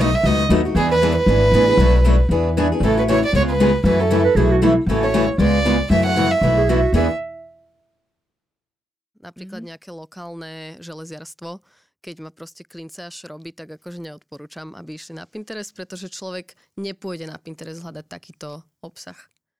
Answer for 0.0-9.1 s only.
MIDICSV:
0, 0, Header, 1, 6, 480
1, 0, Start_track
1, 0, Tempo, 257843
1, 1402, Time_signature, 4, 2, 24, 8
1, 17022, End_track
2, 0, Start_track
2, 0, Title_t, "Violin"
2, 0, Program_c, 0, 40
2, 17, Note_on_c, 0, 75, 93
2, 273, Note_on_c, 0, 76, 94
2, 301, Note_off_c, 0, 75, 0
2, 486, Note_on_c, 0, 75, 99
2, 513, Note_off_c, 0, 76, 0
2, 733, Note_off_c, 0, 75, 0
2, 1411, Note_on_c, 0, 68, 98
2, 1657, Note_off_c, 0, 68, 0
2, 1697, Note_on_c, 0, 71, 101
2, 2131, Note_off_c, 0, 71, 0
2, 2148, Note_on_c, 0, 71, 108
2, 4685, Note_off_c, 0, 71, 0
2, 5290, Note_on_c, 0, 69, 84
2, 5516, Note_off_c, 0, 69, 0
2, 5557, Note_on_c, 0, 71, 81
2, 5641, Note_off_c, 0, 71, 0
2, 5765, Note_on_c, 0, 73, 85
2, 5994, Note_off_c, 0, 73, 0
2, 6047, Note_on_c, 0, 74, 90
2, 6216, Note_off_c, 0, 74, 0
2, 6256, Note_on_c, 0, 73, 104
2, 6364, Note_off_c, 0, 73, 0
2, 6523, Note_on_c, 0, 71, 89
2, 7140, Note_off_c, 0, 71, 0
2, 7182, Note_on_c, 0, 71, 84
2, 7449, Note_on_c, 0, 69, 83
2, 7477, Note_off_c, 0, 71, 0
2, 8398, Note_off_c, 0, 69, 0
2, 9109, Note_on_c, 0, 69, 76
2, 9377, Note_on_c, 0, 73, 86
2, 9405, Note_off_c, 0, 69, 0
2, 9842, Note_off_c, 0, 73, 0
2, 10060, Note_on_c, 0, 74, 96
2, 10943, Note_off_c, 0, 74, 0
2, 11011, Note_on_c, 0, 76, 96
2, 11255, Note_off_c, 0, 76, 0
2, 11282, Note_on_c, 0, 78, 99
2, 11747, Note_on_c, 0, 76, 83
2, 11775, Note_off_c, 0, 78, 0
2, 12708, Note_off_c, 0, 76, 0
2, 12960, Note_on_c, 0, 76, 73
2, 13191, Note_off_c, 0, 76, 0
2, 17022, End_track
3, 0, Start_track
3, 0, Title_t, "Steel-string acoustic guitar"
3, 0, Program_c, 1, 25
3, 458, Note_on_c, 1, 71, 68
3, 787, Note_off_c, 1, 71, 0
3, 953, Note_on_c, 1, 71, 101
3, 1126, Note_off_c, 1, 71, 0
3, 1430, Note_on_c, 1, 71, 80
3, 1753, Note_off_c, 1, 71, 0
3, 1914, Note_on_c, 1, 71, 93
3, 2086, Note_off_c, 1, 71, 0
3, 2391, Note_on_c, 1, 71, 61
3, 2713, Note_off_c, 1, 71, 0
3, 2885, Note_on_c, 1, 71, 86
3, 3051, Note_off_c, 1, 71, 0
3, 3377, Note_on_c, 1, 71, 76
3, 3685, Note_off_c, 1, 71, 0
3, 3825, Note_on_c, 1, 71, 91
3, 4001, Note_off_c, 1, 71, 0
3, 4322, Note_on_c, 1, 71, 70
3, 4638, Note_off_c, 1, 71, 0
3, 4808, Note_on_c, 1, 71, 90
3, 4972, Note_off_c, 1, 71, 0
3, 5293, Note_on_c, 1, 69, 74
3, 5603, Note_off_c, 1, 69, 0
3, 5770, Note_on_c, 1, 69, 77
3, 5933, Note_off_c, 1, 69, 0
3, 7173, Note_on_c, 1, 54, 64
3, 7193, Note_on_c, 1, 64, 65
3, 7198, Note_on_c, 1, 69, 80
3, 7503, Note_off_c, 1, 54, 0
3, 7512, Note_off_c, 1, 64, 0
3, 7515, Note_off_c, 1, 69, 0
3, 7671, Note_on_c, 1, 54, 75
3, 7688, Note_on_c, 1, 64, 97
3, 7694, Note_on_c, 1, 69, 93
3, 7843, Note_off_c, 1, 54, 0
3, 7851, Note_off_c, 1, 64, 0
3, 7854, Note_off_c, 1, 69, 0
3, 8147, Note_on_c, 1, 71, 66
3, 8470, Note_off_c, 1, 71, 0
3, 8617, Note_on_c, 1, 71, 88
3, 8796, Note_off_c, 1, 71, 0
3, 9111, Note_on_c, 1, 69, 74
3, 9431, Note_off_c, 1, 69, 0
3, 9586, Note_on_c, 1, 69, 87
3, 9760, Note_off_c, 1, 69, 0
3, 10995, Note_on_c, 1, 54, 71
3, 11016, Note_on_c, 1, 64, 66
3, 11020, Note_on_c, 1, 69, 78
3, 11334, Note_off_c, 1, 54, 0
3, 11344, Note_off_c, 1, 64, 0
3, 11346, Note_off_c, 1, 69, 0
3, 11469, Note_on_c, 1, 54, 69
3, 11493, Note_on_c, 1, 64, 80
3, 11496, Note_on_c, 1, 69, 85
3, 11662, Note_off_c, 1, 54, 0
3, 11674, Note_off_c, 1, 64, 0
3, 11676, Note_off_c, 1, 69, 0
3, 11983, Note_on_c, 1, 71, 62
3, 12308, Note_off_c, 1, 71, 0
3, 12488, Note_on_c, 1, 71, 78
3, 12652, Note_off_c, 1, 71, 0
3, 12972, Note_on_c, 1, 71, 82
3, 13161, Note_off_c, 1, 71, 0
3, 17022, End_track
4, 0, Start_track
4, 0, Title_t, "Clarinet"
4, 0, Program_c, 2, 71
4, 7899, Note_on_c, 2, 71, 99
4, 8118, Note_on_c, 2, 68, 85
4, 8146, Note_off_c, 2, 71, 0
4, 8409, Note_on_c, 2, 66, 84
4, 8437, Note_off_c, 2, 68, 0
4, 8605, Note_off_c, 2, 66, 0
4, 8616, Note_on_c, 2, 64, 68
4, 8957, Note_off_c, 2, 64, 0
4, 12230, Note_on_c, 2, 68, 88
4, 12462, Note_on_c, 2, 66, 83
4, 12490, Note_off_c, 2, 68, 0
4, 12917, Note_off_c, 2, 66, 0
4, 12928, Note_on_c, 2, 68, 69
4, 13174, Note_off_c, 2, 68, 0
4, 17022, End_track
5, 0, Start_track
5, 0, Title_t, "Steel-string acoustic guitar"
5, 0, Program_c, 3, 25
5, 6, Note_on_c, 3, 47, 82
5, 8, Note_on_c, 3, 54, 82
5, 16, Note_on_c, 3, 57, 90
5, 17, Note_on_c, 3, 63, 87
5, 19, Note_on_c, 3, 66, 91
5, 172, Note_off_c, 3, 47, 0
5, 173, Note_off_c, 3, 54, 0
5, 177, Note_off_c, 3, 57, 0
5, 178, Note_off_c, 3, 63, 0
5, 179, Note_off_c, 3, 66, 0
5, 472, Note_on_c, 3, 47, 64
5, 482, Note_on_c, 3, 54, 58
5, 489, Note_on_c, 3, 57, 66
5, 492, Note_on_c, 3, 63, 67
5, 508, Note_on_c, 3, 66, 75
5, 794, Note_off_c, 3, 47, 0
5, 799, Note_off_c, 3, 54, 0
5, 802, Note_off_c, 3, 57, 0
5, 804, Note_off_c, 3, 63, 0
5, 812, Note_off_c, 3, 66, 0
5, 936, Note_on_c, 3, 47, 84
5, 936, Note_on_c, 3, 54, 80
5, 938, Note_on_c, 3, 57, 90
5, 952, Note_on_c, 3, 63, 98
5, 955, Note_on_c, 3, 66, 91
5, 1117, Note_off_c, 3, 47, 0
5, 1117, Note_off_c, 3, 54, 0
5, 1118, Note_off_c, 3, 57, 0
5, 1125, Note_off_c, 3, 63, 0
5, 1127, Note_off_c, 3, 66, 0
5, 1212, Note_on_c, 3, 66, 51
5, 1231, Note_on_c, 3, 63, 51
5, 1248, Note_on_c, 3, 57, 45
5, 1404, Note_off_c, 3, 66, 0
5, 1414, Note_off_c, 3, 63, 0
5, 1418, Note_on_c, 3, 52, 68
5, 1421, Note_off_c, 3, 57, 0
5, 1426, Note_on_c, 3, 62, 71
5, 1428, Note_on_c, 3, 59, 78
5, 1437, Note_on_c, 3, 68, 66
5, 1747, Note_off_c, 3, 52, 0
5, 1750, Note_off_c, 3, 62, 0
5, 1752, Note_off_c, 3, 59, 0
5, 1756, Note_off_c, 3, 68, 0
5, 1897, Note_on_c, 3, 52, 84
5, 1906, Note_on_c, 3, 59, 78
5, 1916, Note_on_c, 3, 62, 96
5, 1917, Note_on_c, 3, 68, 88
5, 2078, Note_off_c, 3, 52, 0
5, 2082, Note_off_c, 3, 59, 0
5, 2087, Note_off_c, 3, 62, 0
5, 2088, Note_off_c, 3, 68, 0
5, 2384, Note_on_c, 3, 52, 60
5, 2385, Note_on_c, 3, 59, 59
5, 2391, Note_on_c, 3, 62, 66
5, 2404, Note_on_c, 3, 68, 68
5, 2709, Note_off_c, 3, 52, 0
5, 2710, Note_off_c, 3, 59, 0
5, 2713, Note_off_c, 3, 62, 0
5, 2719, Note_off_c, 3, 68, 0
5, 2858, Note_on_c, 3, 52, 80
5, 2864, Note_on_c, 3, 59, 79
5, 2876, Note_on_c, 3, 62, 91
5, 2886, Note_on_c, 3, 68, 85
5, 3038, Note_off_c, 3, 52, 0
5, 3041, Note_off_c, 3, 59, 0
5, 3047, Note_off_c, 3, 62, 0
5, 3052, Note_off_c, 3, 68, 0
5, 3129, Note_on_c, 3, 68, 54
5, 3142, Note_on_c, 3, 62, 49
5, 3162, Note_on_c, 3, 59, 41
5, 3322, Note_off_c, 3, 68, 0
5, 3329, Note_off_c, 3, 62, 0
5, 3334, Note_on_c, 3, 47, 70
5, 3339, Note_off_c, 3, 59, 0
5, 3345, Note_on_c, 3, 54, 67
5, 3350, Note_on_c, 3, 62, 64
5, 3351, Note_on_c, 3, 57, 75
5, 3354, Note_on_c, 3, 66, 76
5, 3664, Note_off_c, 3, 47, 0
5, 3669, Note_off_c, 3, 54, 0
5, 3672, Note_off_c, 3, 57, 0
5, 3672, Note_off_c, 3, 62, 0
5, 3674, Note_off_c, 3, 66, 0
5, 3809, Note_on_c, 3, 47, 82
5, 3821, Note_on_c, 3, 57, 87
5, 3824, Note_on_c, 3, 54, 80
5, 3829, Note_on_c, 3, 62, 91
5, 3835, Note_on_c, 3, 66, 100
5, 3993, Note_off_c, 3, 47, 0
5, 3999, Note_off_c, 3, 57, 0
5, 4000, Note_off_c, 3, 54, 0
5, 4003, Note_off_c, 3, 62, 0
5, 4006, Note_off_c, 3, 66, 0
5, 4298, Note_on_c, 3, 52, 56
5, 4301, Note_on_c, 3, 59, 66
5, 4306, Note_on_c, 3, 68, 67
5, 4307, Note_on_c, 3, 62, 72
5, 4626, Note_off_c, 3, 52, 0
5, 4627, Note_off_c, 3, 59, 0
5, 4629, Note_off_c, 3, 68, 0
5, 4630, Note_off_c, 3, 62, 0
5, 4785, Note_on_c, 3, 52, 74
5, 4792, Note_on_c, 3, 59, 79
5, 4801, Note_on_c, 3, 62, 89
5, 4804, Note_on_c, 3, 68, 86
5, 4960, Note_off_c, 3, 52, 0
5, 4964, Note_off_c, 3, 59, 0
5, 4969, Note_off_c, 3, 62, 0
5, 4970, Note_off_c, 3, 68, 0
5, 5061, Note_on_c, 3, 68, 53
5, 5074, Note_on_c, 3, 62, 46
5, 5091, Note_on_c, 3, 59, 39
5, 5248, Note_off_c, 3, 68, 0
5, 5254, Note_off_c, 3, 62, 0
5, 5263, Note_off_c, 3, 59, 0
5, 5267, Note_on_c, 3, 49, 62
5, 5272, Note_on_c, 3, 52, 61
5, 5278, Note_on_c, 3, 57, 68
5, 5279, Note_on_c, 3, 61, 70
5, 5292, Note_on_c, 3, 66, 62
5, 5509, Note_off_c, 3, 66, 0
5, 5512, Note_off_c, 3, 49, 0
5, 5514, Note_off_c, 3, 52, 0
5, 5517, Note_off_c, 3, 57, 0
5, 5518, Note_off_c, 3, 61, 0
5, 5532, Note_on_c, 3, 66, 52
5, 5541, Note_on_c, 3, 61, 47
5, 5571, Note_on_c, 3, 57, 44
5, 5723, Note_off_c, 3, 66, 0
5, 5728, Note_off_c, 3, 61, 0
5, 5732, Note_off_c, 3, 57, 0
5, 5742, Note_on_c, 3, 52, 91
5, 5744, Note_on_c, 3, 49, 77
5, 5754, Note_on_c, 3, 57, 82
5, 5757, Note_on_c, 3, 61, 87
5, 5760, Note_on_c, 3, 66, 91
5, 5919, Note_off_c, 3, 52, 0
5, 5920, Note_off_c, 3, 49, 0
5, 5925, Note_off_c, 3, 57, 0
5, 5926, Note_off_c, 3, 61, 0
5, 5928, Note_off_c, 3, 66, 0
5, 6225, Note_on_c, 3, 49, 62
5, 6233, Note_on_c, 3, 56, 66
5, 6234, Note_on_c, 3, 59, 63
5, 6235, Note_on_c, 3, 68, 68
5, 6246, Note_on_c, 3, 65, 69
5, 6549, Note_off_c, 3, 49, 0
5, 6552, Note_off_c, 3, 56, 0
5, 6554, Note_off_c, 3, 59, 0
5, 6554, Note_off_c, 3, 68, 0
5, 6559, Note_off_c, 3, 65, 0
5, 6704, Note_on_c, 3, 56, 85
5, 6705, Note_on_c, 3, 59, 90
5, 6707, Note_on_c, 3, 49, 80
5, 6716, Note_on_c, 3, 65, 84
5, 6724, Note_on_c, 3, 68, 86
5, 6880, Note_off_c, 3, 56, 0
5, 6880, Note_off_c, 3, 59, 0
5, 6881, Note_off_c, 3, 49, 0
5, 6886, Note_off_c, 3, 65, 0
5, 6890, Note_off_c, 3, 68, 0
5, 7172, Note_on_c, 3, 57, 68
5, 7173, Note_on_c, 3, 52, 68
5, 7174, Note_on_c, 3, 49, 60
5, 7183, Note_on_c, 3, 61, 67
5, 7188, Note_on_c, 3, 66, 70
5, 7419, Note_off_c, 3, 66, 0
5, 7424, Note_off_c, 3, 52, 0
5, 7424, Note_off_c, 3, 57, 0
5, 7425, Note_off_c, 3, 49, 0
5, 7429, Note_off_c, 3, 61, 0
5, 7441, Note_on_c, 3, 66, 51
5, 7463, Note_on_c, 3, 61, 50
5, 7479, Note_on_c, 3, 57, 39
5, 7635, Note_off_c, 3, 61, 0
5, 7637, Note_off_c, 3, 66, 0
5, 7638, Note_off_c, 3, 57, 0
5, 7642, Note_on_c, 3, 49, 75
5, 7647, Note_on_c, 3, 52, 91
5, 7657, Note_on_c, 3, 61, 86
5, 7660, Note_on_c, 3, 57, 90
5, 7661, Note_on_c, 3, 66, 86
5, 7829, Note_off_c, 3, 49, 0
5, 7831, Note_off_c, 3, 52, 0
5, 7836, Note_off_c, 3, 61, 0
5, 7838, Note_off_c, 3, 57, 0
5, 7838, Note_off_c, 3, 66, 0
5, 8124, Note_on_c, 3, 47, 56
5, 8134, Note_on_c, 3, 57, 69
5, 8136, Note_on_c, 3, 52, 64
5, 8142, Note_on_c, 3, 66, 70
5, 8144, Note_on_c, 3, 64, 66
5, 8458, Note_off_c, 3, 47, 0
5, 8463, Note_off_c, 3, 57, 0
5, 8464, Note_off_c, 3, 52, 0
5, 8467, Note_off_c, 3, 66, 0
5, 8468, Note_off_c, 3, 64, 0
5, 8596, Note_on_c, 3, 47, 72
5, 8604, Note_on_c, 3, 52, 89
5, 8615, Note_on_c, 3, 57, 91
5, 8615, Note_on_c, 3, 64, 84
5, 8623, Note_on_c, 3, 66, 78
5, 8785, Note_off_c, 3, 47, 0
5, 8790, Note_off_c, 3, 52, 0
5, 8795, Note_off_c, 3, 57, 0
5, 8795, Note_off_c, 3, 64, 0
5, 8799, Note_off_c, 3, 66, 0
5, 9100, Note_on_c, 3, 49, 64
5, 9113, Note_on_c, 3, 52, 67
5, 9115, Note_on_c, 3, 57, 66
5, 9115, Note_on_c, 3, 61, 72
5, 9121, Note_on_c, 3, 66, 72
5, 9339, Note_off_c, 3, 66, 0
5, 9347, Note_off_c, 3, 49, 0
5, 9354, Note_off_c, 3, 52, 0
5, 9355, Note_off_c, 3, 57, 0
5, 9355, Note_off_c, 3, 61, 0
5, 9361, Note_on_c, 3, 66, 51
5, 9386, Note_on_c, 3, 61, 49
5, 9404, Note_on_c, 3, 57, 45
5, 9549, Note_off_c, 3, 57, 0
5, 9557, Note_off_c, 3, 66, 0
5, 9560, Note_off_c, 3, 61, 0
5, 9567, Note_on_c, 3, 49, 83
5, 9567, Note_on_c, 3, 52, 87
5, 9572, Note_on_c, 3, 57, 90
5, 9582, Note_on_c, 3, 61, 90
5, 9586, Note_on_c, 3, 66, 88
5, 9751, Note_off_c, 3, 49, 0
5, 9751, Note_off_c, 3, 52, 0
5, 9753, Note_off_c, 3, 57, 0
5, 9758, Note_off_c, 3, 61, 0
5, 9761, Note_off_c, 3, 66, 0
5, 10041, Note_on_c, 3, 56, 64
5, 10045, Note_on_c, 3, 49, 63
5, 10051, Note_on_c, 3, 59, 67
5, 10054, Note_on_c, 3, 68, 69
5, 10056, Note_on_c, 3, 65, 62
5, 10376, Note_off_c, 3, 56, 0
5, 10379, Note_off_c, 3, 49, 0
5, 10382, Note_off_c, 3, 59, 0
5, 10383, Note_off_c, 3, 68, 0
5, 10384, Note_off_c, 3, 65, 0
5, 10525, Note_on_c, 3, 49, 78
5, 10530, Note_on_c, 3, 56, 80
5, 10536, Note_on_c, 3, 59, 84
5, 10545, Note_on_c, 3, 68, 82
5, 10547, Note_on_c, 3, 65, 82
5, 10710, Note_off_c, 3, 49, 0
5, 10712, Note_off_c, 3, 56, 0
5, 10716, Note_off_c, 3, 59, 0
5, 10720, Note_off_c, 3, 68, 0
5, 10721, Note_off_c, 3, 65, 0
5, 10999, Note_on_c, 3, 49, 65
5, 11003, Note_on_c, 3, 52, 58
5, 11008, Note_on_c, 3, 57, 66
5, 11018, Note_on_c, 3, 61, 66
5, 11018, Note_on_c, 3, 66, 63
5, 11248, Note_off_c, 3, 66, 0
5, 11257, Note_off_c, 3, 49, 0
5, 11259, Note_off_c, 3, 52, 0
5, 11262, Note_off_c, 3, 57, 0
5, 11263, Note_off_c, 3, 61, 0
5, 11270, Note_on_c, 3, 66, 53
5, 11285, Note_on_c, 3, 61, 43
5, 11304, Note_on_c, 3, 57, 43
5, 11464, Note_off_c, 3, 66, 0
5, 11466, Note_off_c, 3, 57, 0
5, 11468, Note_on_c, 3, 49, 83
5, 11469, Note_off_c, 3, 61, 0
5, 11471, Note_on_c, 3, 52, 80
5, 11486, Note_on_c, 3, 66, 93
5, 11488, Note_on_c, 3, 57, 83
5, 11491, Note_on_c, 3, 61, 79
5, 11662, Note_off_c, 3, 49, 0
5, 11663, Note_off_c, 3, 52, 0
5, 11671, Note_off_c, 3, 66, 0
5, 11672, Note_off_c, 3, 57, 0
5, 11673, Note_off_c, 3, 61, 0
5, 11966, Note_on_c, 3, 47, 62
5, 11974, Note_on_c, 3, 57, 61
5, 11977, Note_on_c, 3, 52, 58
5, 11978, Note_on_c, 3, 64, 64
5, 11999, Note_on_c, 3, 66, 64
5, 12299, Note_off_c, 3, 47, 0
5, 12303, Note_off_c, 3, 57, 0
5, 12305, Note_off_c, 3, 52, 0
5, 12306, Note_off_c, 3, 64, 0
5, 12316, Note_off_c, 3, 66, 0
5, 12455, Note_on_c, 3, 47, 75
5, 12459, Note_on_c, 3, 52, 81
5, 12464, Note_on_c, 3, 64, 76
5, 12471, Note_on_c, 3, 57, 70
5, 12471, Note_on_c, 3, 66, 76
5, 12635, Note_off_c, 3, 47, 0
5, 12637, Note_off_c, 3, 52, 0
5, 12640, Note_off_c, 3, 64, 0
5, 12643, Note_off_c, 3, 57, 0
5, 12643, Note_off_c, 3, 66, 0
5, 12914, Note_on_c, 3, 52, 80
5, 12921, Note_on_c, 3, 59, 80
5, 12930, Note_on_c, 3, 62, 74
5, 12944, Note_on_c, 3, 68, 89
5, 13132, Note_off_c, 3, 52, 0
5, 13135, Note_off_c, 3, 59, 0
5, 13140, Note_off_c, 3, 62, 0
5, 13147, Note_off_c, 3, 68, 0
5, 17022, End_track
6, 0, Start_track
6, 0, Title_t, "Upright bass"
6, 0, Program_c, 4, 32
6, 0, Note_on_c, 4, 35, 88
6, 240, Note_off_c, 4, 35, 0
6, 436, Note_on_c, 4, 37, 78
6, 847, Note_off_c, 4, 37, 0
6, 919, Note_on_c, 4, 39, 79
6, 1328, Note_off_c, 4, 39, 0
6, 1392, Note_on_c, 4, 40, 92
6, 2164, Note_off_c, 4, 40, 0
6, 2353, Note_on_c, 4, 32, 76
6, 2765, Note_off_c, 4, 32, 0
6, 2822, Note_on_c, 4, 33, 84
6, 3238, Note_off_c, 4, 33, 0
6, 3302, Note_on_c, 4, 35, 95
6, 4077, Note_off_c, 4, 35, 0
6, 4257, Note_on_c, 4, 40, 82
6, 5034, Note_off_c, 4, 40, 0
6, 5217, Note_on_c, 4, 33, 88
6, 5994, Note_off_c, 4, 33, 0
6, 6196, Note_on_c, 4, 37, 79
6, 6965, Note_off_c, 4, 37, 0
6, 7142, Note_on_c, 4, 42, 93
6, 7917, Note_off_c, 4, 42, 0
6, 8096, Note_on_c, 4, 35, 78
6, 8873, Note_off_c, 4, 35, 0
6, 9056, Note_on_c, 4, 33, 88
6, 9833, Note_off_c, 4, 33, 0
6, 10020, Note_on_c, 4, 37, 81
6, 10796, Note_off_c, 4, 37, 0
6, 10980, Note_on_c, 4, 42, 85
6, 11756, Note_off_c, 4, 42, 0
6, 11941, Note_on_c, 4, 35, 83
6, 12717, Note_off_c, 4, 35, 0
6, 12892, Note_on_c, 4, 40, 79
6, 13155, Note_off_c, 4, 40, 0
6, 17022, End_track
0, 0, End_of_file